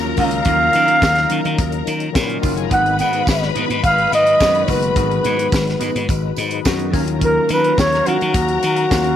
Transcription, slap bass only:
0.00 0.12 D#2 loud
0.18 0.40 C#2 medium
0.46 0.68 D#2 loud
0.75 0.97 D#3 loud
1.02 1.24 D#2 loud
1.31 1.42 D#3 loud
1.45 1.56 D#3 loud
1.59 1.80 D#2 loud
1.87 2.09 D#3 loud
2.15 2.37 A#2 loud
2.44 2.65 F#1 medium
2.71 3.01 G#1 loud
3.00 3.21 G#2 loud
3.28 3.49 G#1 medium
3.56 3.67 G#2 loud
3.70 3.81 G#2 medium
3.84 4.05 G#1 loud
4.12 4.34 G#2 loud
4.41 4.62 F#2 medium
4.68 4.90 F#1 medium
4.96 5.18 G#1 loud
5.25 5.46 G#2 loud
5.52 5.74 G#1 loud
5.81 5.92 G#2 loud
5.95 6.06 G#2 loud
6.09 6.31 G#1 medium
6.37 6.59 G#2 loud
6.66 6.94 F#2 loud
6.94 7.37 D#2 loud
7.50 7.72 D#3 loud
7.78 8.00 D#2 loud
8.08 8.18 D#3 loud
8.22 8.32 D#3 loud
8.35 8.56 D#2 loud
8.64 8.85 D#3 loud
8.91 9.13 D#2 loud

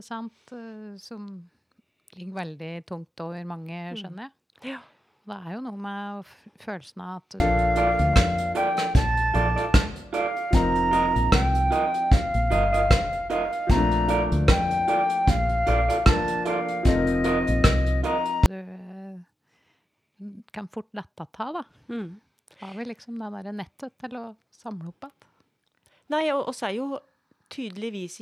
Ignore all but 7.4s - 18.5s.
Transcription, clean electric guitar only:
7.76 7.88 F4 medium
7.76 7.89 A4 medium
7.76 7.89 D5 medium
8.55 8.67 F4 medium
8.55 8.68 A4 medium
8.55 8.68 D5 medium
9.34 9.46 F4 medium
9.34 9.46 A4 medium
9.34 9.47 D5 medium
9.56 9.65 F4 medium
9.56 9.64 A4 medium
9.56 9.64 D5 medium
10.13 10.25 F4 medium
10.13 10.26 A4 medium
10.13 10.26 D5 medium
10.91 11.04 F4 medium
10.91 11.04 A#4 medium
10.91 11.05 D#5 medium
11.71 11.83 F4 medium
11.71 11.83 A#4 medium
11.71 11.84 D#5 medium
12.50 12.62 F4 medium
12.50 12.63 A#4 medium
12.50 12.63 D#5 medium
12.73 12.81 F4 medium
12.73 12.81 A#4 medium
12.73 12.80 D#5 medium
13.30 13.42 F4 medium
13.30 13.42 A#4 medium
13.30 13.42 D#5 medium
14.08 14.21 F4 medium
14.08 14.21 A4 medium
14.08 14.21 D5 medium
14.88 15.00 F4 medium
14.88 15.00 A4 medium
14.88 15.00 D5 medium
15.67 15.79 F4 medium
15.67 15.79 A4 medium
15.67 15.79 D5 medium
15.89 15.97 F4 soft
15.89 15.97 A4 medium
15.89 15.96 D5 medium
16.45 16.58 F4 medium
16.45 16.58 A4 medium
16.45 16.58 D5 medium
17.24 17.37 F4 medium
17.24 17.37 A#4 medium
17.24 17.37 D#5 medium
18.03 18.16 F4 medium
18.03 18.16 A#4 medium
18.03 18.16 D#5 medium

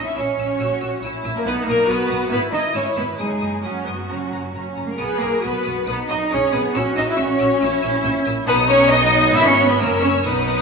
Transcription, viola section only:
0.00 0.60 C#4 medium
0.60 1.04 F#4 medium
1.03 1.46 E4 medium
1.46 1.89 D#4 medium
1.89 2.32 F#4 medium
2.32 3.19 E4 medium
3.19 3.59 D#4 medium
3.63 3.85 C#4 medium
3.86 4.09 B3 medium
4.09 4.53 C#4 medium
4.54 4.98 C#4 medium
4.99 5.40 G#4 medium
5.43 5.87 F#4 medium
5.87 6.30 D#4 medium
6.31 6.75 G#4 medium
6.75 7.62 F#4 medium
7.62 8.46 E4 medium
8.47 8.90 D#4 medium
8.90 9.77 B3 loud
9.78 10.25 C#4 medium
10.25 10.61 D#4 medium

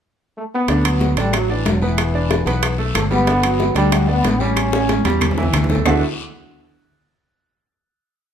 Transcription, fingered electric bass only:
0.68 1.14 D2 medium
1.17 1.62 A1 medium
1.66 2.41 E1 medium
2.46 2.92 B1 medium
2.94 3.70 G1 medium
3.75 4.21 D2 medium
4.24 4.99 A1 medium
5.05 5.50 E2 medium
5.53 5.82 D2 medium
5.86 6.01 D2 medium

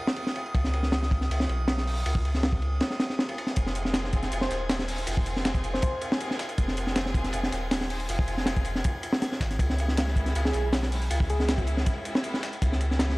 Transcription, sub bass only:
0.55 1.29 C#2 loud
1.30 1.47 C#2 medium
1.49 2.04 B1 medium
2.06 2.81 C#2 loud
3.57 4.31 F1 loud
4.32 4.49 F1 medium
4.51 5.06 D#1 medium
5.07 5.81 F1 loud
6.58 7.32 F1 loud
7.34 7.51 F1 medium
7.53 8.08 D#1 medium
8.09 8.83 F1 loud
9.40 9.58 G#1 medium
9.59 10.34 C#2 loud
10.36 10.53 C#2 medium
10.54 11.10 B1 medium
11.11 11.85 C#2 loud
12.62 13.18 C#2 loud

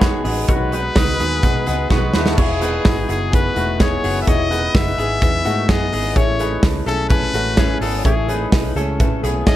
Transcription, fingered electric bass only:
0.00 0.18 B1 medium
0.25 0.45 A1 medium
0.49 0.89 B1 loud
0.96 1.16 C#2 medium
1.19 1.40 D#2 loud
1.43 1.63 B2 loud
1.67 1.87 C#2 medium
1.90 2.11 B1 medium
2.14 2.34 D#2 loud
2.38 2.78 E1 loud
2.85 3.05 G#1 medium
3.09 3.49 F#1 medium
3.56 3.96 E1 medium
4.04 4.24 F#1 medium
4.27 4.67 E1 loud
4.75 4.95 F#1 loud
4.98 5.18 G#1 medium
5.22 5.42 E2 loud
5.46 5.65 G#2 medium
5.69 5.89 F#2 medium
5.92 6.12 G#1 medium
6.16 6.56 A1 loud
6.63 6.83 C#2 medium
6.86 7.27 B1 loud
7.34 7.74 A1 medium
7.81 8.01 G#1 medium
8.05 8.45 A1 loud
8.52 8.72 B1 loud
8.76 9.01 C#2 loud
9.00 9.20 A2 loud
9.23 9.43 B1 medium
9.47 9.56 A1 medium

